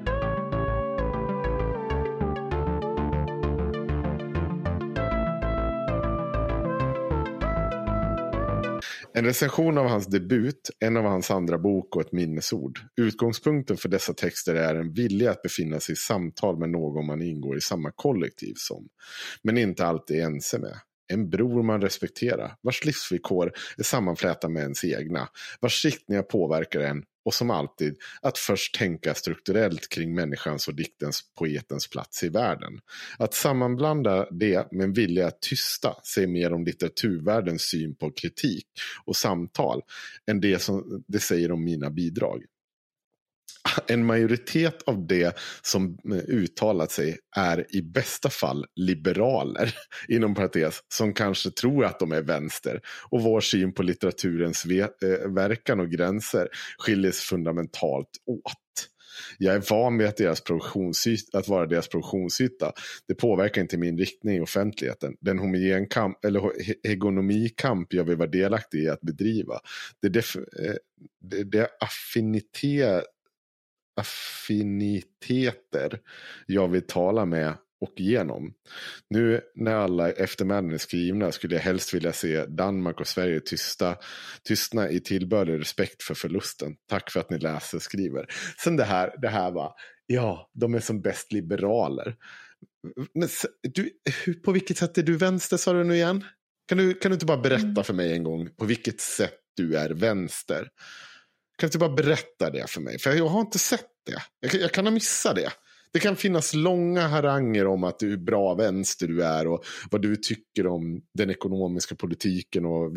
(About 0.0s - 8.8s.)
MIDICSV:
0, 0, Header, 1, 5, 480
1, 0, Start_track
1, 0, Tempo, 612245
1, 50, Time_signature, 4, 2, 24, 8
1, 6913, End_track
2, 0, Start_track
2, 0, Title_t, "Analog synth lead"
2, 0, Program_c, 0, 81
2, 49, Note_on_c, 0, 73, 110
2, 384, Note_off_c, 0, 73, 0
2, 407, Note_on_c, 0, 73, 107
2, 768, Note_on_c, 0, 71, 105
2, 780, Note_off_c, 0, 73, 0
2, 1368, Note_on_c, 0, 69, 96
2, 1380, Note_off_c, 0, 71, 0
2, 1722, Note_off_c, 0, 69, 0
2, 1727, Note_on_c, 0, 67, 89
2, 1952, Note_off_c, 0, 67, 0
2, 1966, Note_on_c, 0, 69, 92
2, 2191, Note_off_c, 0, 69, 0
2, 2208, Note_on_c, 0, 69, 85
2, 3137, Note_off_c, 0, 69, 0
2, 3891, Note_on_c, 0, 76, 113
2, 4225, Note_off_c, 0, 76, 0
2, 4252, Note_on_c, 0, 76, 109
2, 4611, Note_on_c, 0, 74, 107
2, 4623, Note_off_c, 0, 76, 0
2, 5208, Note_off_c, 0, 74, 0
2, 5213, Note_on_c, 0, 72, 101
2, 5546, Note_off_c, 0, 72, 0
2, 5571, Note_on_c, 0, 69, 88
2, 5678, Note_off_c, 0, 69, 0
2, 5812, Note_on_c, 0, 76, 108
2, 6146, Note_off_c, 0, 76, 0
2, 6172, Note_on_c, 0, 76, 103
2, 6506, Note_off_c, 0, 76, 0
2, 6530, Note_on_c, 0, 74, 106
2, 6913, Note_off_c, 0, 74, 0
2, 6913, End_track
3, 0, Start_track
3, 0, Title_t, "Synth arpeggio sound"
3, 0, Program_c, 1, 84
3, 51, Note_on_c, 1, 73, 102
3, 130, Note_off_c, 1, 73, 0
3, 171, Note_on_c, 1, 67, 78
3, 250, Note_off_c, 1, 67, 0
3, 291, Note_on_c, 1, 55, 75
3, 370, Note_off_c, 1, 55, 0
3, 410, Note_on_c, 1, 73, 80
3, 490, Note_off_c, 1, 73, 0
3, 770, Note_on_c, 1, 73, 90
3, 849, Note_off_c, 1, 73, 0
3, 889, Note_on_c, 1, 67, 77
3, 969, Note_off_c, 1, 67, 0
3, 1009, Note_on_c, 1, 55, 87
3, 1089, Note_off_c, 1, 55, 0
3, 1129, Note_on_c, 1, 73, 85
3, 1209, Note_off_c, 1, 73, 0
3, 1249, Note_on_c, 1, 67, 84
3, 1329, Note_off_c, 1, 67, 0
3, 1370, Note_on_c, 1, 55, 70
3, 1450, Note_off_c, 1, 55, 0
3, 1490, Note_on_c, 1, 73, 95
3, 1569, Note_off_c, 1, 73, 0
3, 1609, Note_on_c, 1, 67, 76
3, 1689, Note_off_c, 1, 67, 0
3, 1730, Note_on_c, 1, 55, 75
3, 1809, Note_off_c, 1, 55, 0
3, 1850, Note_on_c, 1, 73, 85
3, 1929, Note_off_c, 1, 73, 0
3, 1970, Note_on_c, 1, 65, 99
3, 2050, Note_off_c, 1, 65, 0
3, 2090, Note_on_c, 1, 53, 70
3, 2170, Note_off_c, 1, 53, 0
3, 2210, Note_on_c, 1, 74, 91
3, 2290, Note_off_c, 1, 74, 0
3, 2330, Note_on_c, 1, 65, 75
3, 2409, Note_off_c, 1, 65, 0
3, 2450, Note_on_c, 1, 53, 78
3, 2529, Note_off_c, 1, 53, 0
3, 2569, Note_on_c, 1, 74, 80
3, 2649, Note_off_c, 1, 74, 0
3, 2690, Note_on_c, 1, 65, 85
3, 2770, Note_off_c, 1, 65, 0
3, 2809, Note_on_c, 1, 53, 71
3, 2889, Note_off_c, 1, 53, 0
3, 2929, Note_on_c, 1, 74, 95
3, 3009, Note_off_c, 1, 74, 0
3, 3048, Note_on_c, 1, 65, 79
3, 3128, Note_off_c, 1, 65, 0
3, 3168, Note_on_c, 1, 53, 82
3, 3248, Note_off_c, 1, 53, 0
3, 3289, Note_on_c, 1, 74, 81
3, 3369, Note_off_c, 1, 74, 0
3, 3409, Note_on_c, 1, 65, 91
3, 3489, Note_off_c, 1, 65, 0
3, 3529, Note_on_c, 1, 53, 69
3, 3609, Note_off_c, 1, 53, 0
3, 3649, Note_on_c, 1, 74, 86
3, 3729, Note_off_c, 1, 74, 0
3, 3769, Note_on_c, 1, 65, 79
3, 3849, Note_off_c, 1, 65, 0
3, 3888, Note_on_c, 1, 72, 105
3, 3969, Note_off_c, 1, 72, 0
3, 4008, Note_on_c, 1, 64, 81
3, 4088, Note_off_c, 1, 64, 0
3, 4128, Note_on_c, 1, 52, 74
3, 4208, Note_off_c, 1, 52, 0
3, 4248, Note_on_c, 1, 72, 82
3, 4329, Note_off_c, 1, 72, 0
3, 4609, Note_on_c, 1, 72, 93
3, 4689, Note_off_c, 1, 72, 0
3, 4729, Note_on_c, 1, 64, 77
3, 4809, Note_off_c, 1, 64, 0
3, 4849, Note_on_c, 1, 52, 82
3, 4929, Note_off_c, 1, 52, 0
3, 4969, Note_on_c, 1, 72, 82
3, 5049, Note_off_c, 1, 72, 0
3, 5089, Note_on_c, 1, 64, 86
3, 5169, Note_off_c, 1, 64, 0
3, 5209, Note_on_c, 1, 52, 70
3, 5289, Note_off_c, 1, 52, 0
3, 5329, Note_on_c, 1, 72, 93
3, 5409, Note_off_c, 1, 72, 0
3, 5449, Note_on_c, 1, 64, 77
3, 5529, Note_off_c, 1, 64, 0
3, 5569, Note_on_c, 1, 52, 77
3, 5649, Note_off_c, 1, 52, 0
3, 5689, Note_on_c, 1, 72, 87
3, 5769, Note_off_c, 1, 72, 0
3, 5810, Note_on_c, 1, 64, 99
3, 5889, Note_off_c, 1, 64, 0
3, 5929, Note_on_c, 1, 52, 70
3, 6009, Note_off_c, 1, 52, 0
3, 6048, Note_on_c, 1, 71, 90
3, 6129, Note_off_c, 1, 71, 0
3, 6169, Note_on_c, 1, 64, 76
3, 6249, Note_off_c, 1, 64, 0
3, 6289, Note_on_c, 1, 52, 76
3, 6369, Note_off_c, 1, 52, 0
3, 6410, Note_on_c, 1, 71, 80
3, 6489, Note_off_c, 1, 71, 0
3, 6529, Note_on_c, 1, 64, 85
3, 6609, Note_off_c, 1, 64, 0
3, 6649, Note_on_c, 1, 52, 72
3, 6729, Note_off_c, 1, 52, 0
3, 6770, Note_on_c, 1, 71, 99
3, 6849, Note_off_c, 1, 71, 0
3, 6913, End_track
4, 0, Start_track
4, 0, Title_t, "Analog synth pad"
4, 0, Program_c, 2, 89
4, 49, Note_on_c, 2, 49, 78
4, 49, Note_on_c, 2, 57, 72
4, 49, Note_on_c, 2, 67, 83
4, 1950, Note_off_c, 2, 49, 0
4, 1950, Note_off_c, 2, 67, 0
4, 1970, Note_on_c, 2, 50, 77
4, 1971, Note_on_c, 2, 65, 84
4, 3871, Note_off_c, 2, 50, 0
4, 3871, Note_off_c, 2, 65, 0
4, 3888, Note_on_c, 2, 48, 73
4, 3888, Note_on_c, 2, 64, 81
4, 5778, Note_off_c, 2, 57, 0
4, 5790, Note_off_c, 2, 48, 0
4, 5811, Note_on_c, 2, 47, 79
4, 5812, Note_on_c, 2, 56, 68
4, 6913, Note_off_c, 2, 47, 0
4, 6913, Note_off_c, 2, 56, 0
4, 6913, Note_off_c, 2, 64, 0
4, 6913, End_track
5, 0, Start_track
5, 0, Title_t, "Analog synth bass"
5, 0, Program_c, 3, 38
5, 50, Note_on_c, 3, 33, 108
5, 146, Note_off_c, 3, 33, 0
5, 170, Note_on_c, 3, 33, 99
5, 266, Note_off_c, 3, 33, 0
5, 410, Note_on_c, 3, 33, 101
5, 506, Note_off_c, 3, 33, 0
5, 530, Note_on_c, 3, 33, 102
5, 626, Note_off_c, 3, 33, 0
5, 770, Note_on_c, 3, 33, 101
5, 866, Note_off_c, 3, 33, 0
5, 890, Note_on_c, 3, 33, 89
5, 986, Note_off_c, 3, 33, 0
5, 1131, Note_on_c, 3, 33, 99
5, 1226, Note_off_c, 3, 33, 0
5, 1250, Note_on_c, 3, 33, 107
5, 1346, Note_off_c, 3, 33, 0
5, 1490, Note_on_c, 3, 37, 91
5, 1586, Note_off_c, 3, 37, 0
5, 1730, Note_on_c, 3, 38, 94
5, 1826, Note_off_c, 3, 38, 0
5, 1970, Note_on_c, 3, 38, 107
5, 2066, Note_off_c, 3, 38, 0
5, 2090, Note_on_c, 3, 38, 105
5, 2186, Note_off_c, 3, 38, 0
5, 2330, Note_on_c, 3, 38, 101
5, 2426, Note_off_c, 3, 38, 0
5, 2450, Note_on_c, 3, 38, 98
5, 2546, Note_off_c, 3, 38, 0
5, 2689, Note_on_c, 3, 38, 96
5, 2785, Note_off_c, 3, 38, 0
5, 2809, Note_on_c, 3, 38, 100
5, 2905, Note_off_c, 3, 38, 0
5, 3050, Note_on_c, 3, 38, 109
5, 3146, Note_off_c, 3, 38, 0
5, 3169, Note_on_c, 3, 38, 96
5, 3265, Note_off_c, 3, 38, 0
5, 3409, Note_on_c, 3, 40, 99
5, 3506, Note_off_c, 3, 40, 0
5, 3649, Note_on_c, 3, 41, 87
5, 3745, Note_off_c, 3, 41, 0
5, 3889, Note_on_c, 3, 33, 110
5, 3985, Note_off_c, 3, 33, 0
5, 4009, Note_on_c, 3, 33, 98
5, 4105, Note_off_c, 3, 33, 0
5, 4249, Note_on_c, 3, 33, 98
5, 4345, Note_off_c, 3, 33, 0
5, 4369, Note_on_c, 3, 33, 100
5, 4465, Note_off_c, 3, 33, 0
5, 4609, Note_on_c, 3, 33, 103
5, 4705, Note_off_c, 3, 33, 0
5, 4730, Note_on_c, 3, 33, 103
5, 4826, Note_off_c, 3, 33, 0
5, 4970, Note_on_c, 3, 33, 93
5, 5066, Note_off_c, 3, 33, 0
5, 5091, Note_on_c, 3, 33, 102
5, 5186, Note_off_c, 3, 33, 0
5, 5330, Note_on_c, 3, 36, 98
5, 5426, Note_off_c, 3, 36, 0
5, 5570, Note_on_c, 3, 38, 93
5, 5666, Note_off_c, 3, 38, 0
5, 5810, Note_on_c, 3, 32, 107
5, 5906, Note_off_c, 3, 32, 0
5, 5930, Note_on_c, 3, 32, 99
5, 6026, Note_off_c, 3, 32, 0
5, 6169, Note_on_c, 3, 32, 92
5, 6266, Note_off_c, 3, 32, 0
5, 6290, Note_on_c, 3, 32, 98
5, 6386, Note_off_c, 3, 32, 0
5, 6530, Note_on_c, 3, 32, 101
5, 6626, Note_off_c, 3, 32, 0
5, 6650, Note_on_c, 3, 32, 91
5, 6746, Note_off_c, 3, 32, 0
5, 6913, End_track
0, 0, End_of_file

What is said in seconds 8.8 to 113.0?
En recension av hans debut, en av hans andra bok och ett minnesord. Utgångspunkten för dessa texter är en vilja att befinna sig i samtal med någon man ingår i samma kollektiv som. Men inte alltid är ense med. En bror man respekterar, vars livsvillkor är sammanflätade med ens egna, vars riktningar påverkar en och som alltid att först tänka strukturellt kring människans och diktens poetens plats i världen. Att sammanblanda det med en vilja att tysta säger mer om litteraturvärldens syn på kritik och samtal än det som det säger om mina bidrag en majoritet av det som eh, uttalat sig är i bästa fall liberaler, inom parentes, som kanske tror att de är vänster. Och vår syn på litteraturens eh, verkan och gränser skiljer sig fundamentalt åt. Jag är van vid att, deras att vara deras produktionsyta. Det påverkar inte min riktning i offentligheten. Den homogen kamp, eller hegonomikamp jag vill vara delaktig i att bedriva. Det, def, eh, det, det affinitet affiniteter jag vill tala med och genom. Nu när alla eftermälen är skrivna skulle jag helst vilja se Danmark och Sverige tysta, tystna i tillbörlig respekt för förlusten. Tack för att ni läser och skriver. Sen det här, det här var, ja, de är som bäst liberaler. Men, du, på vilket sätt är du vänster sa du nu igen? Kan du, kan du inte bara berätta mm. för mig en gång på vilket sätt du är vänster? Kan du inte bara berätta det för mig? För jag har inte sett det. Jag, jag kan ha missat det. Det kan finnas långa haranger om att hur bra vänster du är och vad du tycker om den ekonomiska politiken och